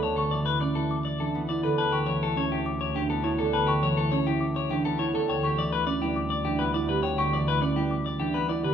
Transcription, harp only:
X:1
M:3/4
L:1/16
Q:1/4=103
K:Amix
V:1 name="Harp" clef=bass
[D,E,A,B,C]2 E,3 A,3 E, B,2 D, | z2 E,3 A,3 E, B,2 D,- | D,2 E,3 A,3 E, B,2 D, | z2 E,3 G,3 E, B,2 D,- |
D,2 E,3 G,3 E, B,2 D, |]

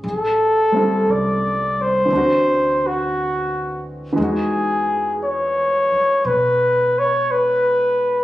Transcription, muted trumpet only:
X:1
M:4/4
L:1/8
Q:"Swing" 1/4=58
K:Alyd
V:1 name="Muted trumpet"
A2 =d =c2 F2 z | G2 c2 B c B2 |]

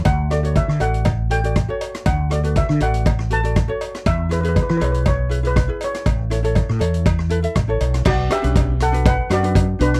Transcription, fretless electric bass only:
X:1
M:4/4
L:1/16
Q:"Swing 16ths" 1/4=120
K:D
V:1 name="Fretless electric bass" clef=bass
D,,4- D,, D, A,,,8 z2 | D,,4- D,, D, A,,,8 z2 | E,,4- E,, E, B,,,8 z2 | A,,,4- A,,, A,, E,,6 A,,,2 B,,,2 |
B,,,2 z B,,,6- B,,, F,,4 B,,,2 |]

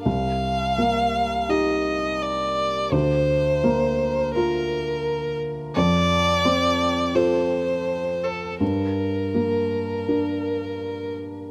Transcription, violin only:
X:1
M:4/4
L:1/8
Q:1/4=84
K:Cdor
V:1 name="Violin"
f4 e2 d2 | c4 B3 z | d4 c3 A | B6- B z |]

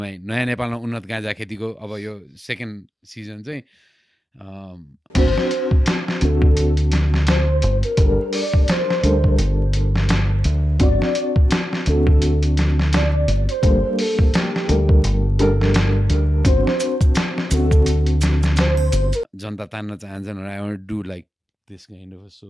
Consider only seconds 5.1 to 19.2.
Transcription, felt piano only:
X:1
M:4/4
L:1/8
Q:"Swing 16ths" 1/4=85
K:Dphr
V:1 name="Felt piano"
[CD^F]3 [CDF]4- [CDF] | [G,DAB]3 [G,DAB]4- [G,DAB] | [CD^F]3 [CDF]4- [CDF] | [G,B,DA]3 [G,DAB]2 [G,DAB]3 |
[CD^F]3 [CDF]4- [CDF] |]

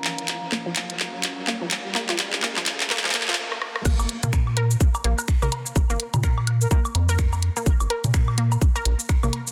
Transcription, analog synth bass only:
X:1
M:4/4
L:1/16
Q:"Swing 16ths" 1/4=126
K:Bbm
V:1 name="Analog synth bass" clef=bass
z16 | z16 | B,,, A,,, z B,,4- B,, z2 B,,, z2 B,,, z2 | B,,, A,,, z B,,4- B,, z2 F,,4- F,, z |
B,,, A,,, z B,,4- B,, z2 B,,, z2 B,,, z2 |]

